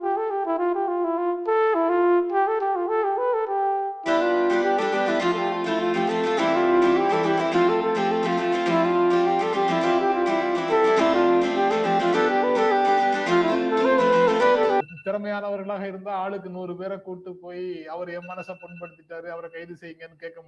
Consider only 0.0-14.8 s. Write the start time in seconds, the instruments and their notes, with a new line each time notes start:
0.02 trumpet G4
0.17 trumpet A4
0.31 trumpet G4
0.46 trumpet E4
0.58 trumpet F4
0.75 trumpet G4
0.88 trumpet F4
1.04 trumpet E4
1.18 trumpet F4
1.47 trumpet A4
1.75 trumpet E4
1.89 trumpet F4
2.32 trumpet G4
2.47 trumpet A4
2.61 trumpet G4
2.76 trumpet F4
2.88 trumpet A4
3.04 trumpet G4
3.17 trumpet B4
3.34 trumpet A4
3.48 trumpet G4
4.06 twelve-string acoustic guitar G3 B3 D4 G4, trumpet E4
4.22 trumpet F4
4.50 twelve-string acoustic guitar G3 B3 D4 G4
4.64 trumpet G4
4.78 twelve-string acoustic guitar G3 B3 D4 G4, trumpet A4
4.92 twelve-string acoustic guitar G3 B3 D4 G4, trumpet G4
5.06 twelve-string acoustic guitar G3 B3 D4 G4, trumpet E4
5.20 twelve-string acoustic guitar F3 A3 C4 F4, trumpet F4
5.33 trumpet A4
5.38 trumpet G4
5.53 trumpet F4
5.64 twelve-string acoustic guitar F3 A3 C4 F4, trumpet E4
5.81 trumpet F4
5.94 twelve-string acoustic guitar F3 A3 C4 F4, trumpet G4
6.07 twelve-string acoustic guitar F3 A3 C4 F4, trumpet A4
6.23 twelve-string acoustic guitar F3 A3 C4 F4
6.37 twelve-string acoustic guitar C3 E3 G3 C4 E4, trumpet E4
6.56 trumpet F4
6.82 twelve-string acoustic guitar E3 G3 C4 E4
6.97 trumpet G4
7.09 twelve-string acoustic guitar E3 G3 C4 E4, trumpet A4
7.23 twelve-string acoustic guitar E3 G3 C4 E4, trumpet G4
7.37 twelve-string acoustic guitar E3 G3 C4 E4, trumpet E4
7.52 twelve-string acoustic guitar F3 A3 C4 F4, trumpet F4
7.69 trumpet A4
7.83 trumpet A4
7.95 twelve-string acoustic guitar F3 A3 C4 F4, trumpet G4
8.12 trumpet A4
8.23 twelve-string acoustic guitar F3 A3 C4 F4
8.27 trumpet F4
8.37 twelve-string acoustic guitar F3 A3 C4 F4, trumpet F4
8.52 twelve-string acoustic guitar F3 A3 C4 F4
8.66 twelve-string acoustic guitar F3 G3 C4 F4
8.70 trumpet E4
8.85 trumpet F4
9.10 twelve-string acoustic guitar F3 G3 C4 F4
9.27 trumpet G4
9.39 twelve-string acoustic guitar F3 G3 C4 F4, trumpet A4
9.52 twelve-string acoustic guitar F3 G3 C4 F4, trumpet G4
9.68 twelve-string acoustic guitar F3 G3 C4 F4, trumpet E4
9.81 twelve-string acoustic guitar E3 G3 C4 E4, trumpet F4
10.00 trumpet G4
10.13 trumpet F4
10.26 twelve-string acoustic guitar E3 G3 C4 E4, trumpet E4
10.42 trumpet F4
10.55 twelve-string acoustic guitar E3 G3 C4 E4
10.68 twelve-string acoustic guitar E3 G3 C4 E4, trumpet A4
10.84 twelve-string acoustic guitar E3 G3 C4 E4
10.96 twelve-string acoustic guitar F2 C3 F3 A3 C4 D4, trumpet E4
11.15 trumpet F4
11.41 twelve-string acoustic guitar F3 A3 C4 D4
11.56 trumpet G4
11.71 twelve-string acoustic guitar F3 A3 C4 D4, trumpet A4
11.84 twelve-string acoustic guitar F3 A3 C4 D4, trumpet G4
11.99 twelve-string acoustic guitar F3 A3 C4 D4, trumpet F4
12.13 twelve-string acoustic guitar G3 B3 D4 G4, trumpet A4
12.30 trumpet G4
12.43 trumpet B4
12.55 twelve-string acoustic guitar G3 B3 D4 G4, trumpet A4
12.72 trumpet G4
12.85 twelve-string acoustic guitar G3 B3 D4 G4
12.97 twelve-string acoustic guitar G3 B3 D4 G4
13.12 twelve-string acoustic guitar G3 B3 D4 G4
13.26 twelve-string acoustic guitar F3 A3 C4 F4, trumpet F4
13.43 trumpet E4
13.48 twelve-string acoustic guitar A3 C4 F4
13.55 trumpet F4
13.71 trumpet A4
13.77 twelve-string acoustic guitar A3 C4 F4
13.85 trumpet C5
13.98 twelve-string acoustic guitar F3 A3 C4 F4, trumpet B4
14.12 twelve-string acoustic guitar F3 A3 C4 F4
14.28 twelve-string acoustic guitar F3 A3 C4 F4, trumpet A4
14.40 twelve-string acoustic guitar G3 B3 D4 G4, trumpet B4
14.57 trumpet A4
14.63 twelve-string acoustic guitar B3 D4 G4
14.70 trumpet G4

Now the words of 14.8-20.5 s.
திறமையானவர்களாக இருந்தா ஆளுக்கு நூறு பேரை கூட்டு போய் அவர் என் மனசை புண்படுத்திட்டாரு அவரை கைது செய்யுங்கன்னு கேட்க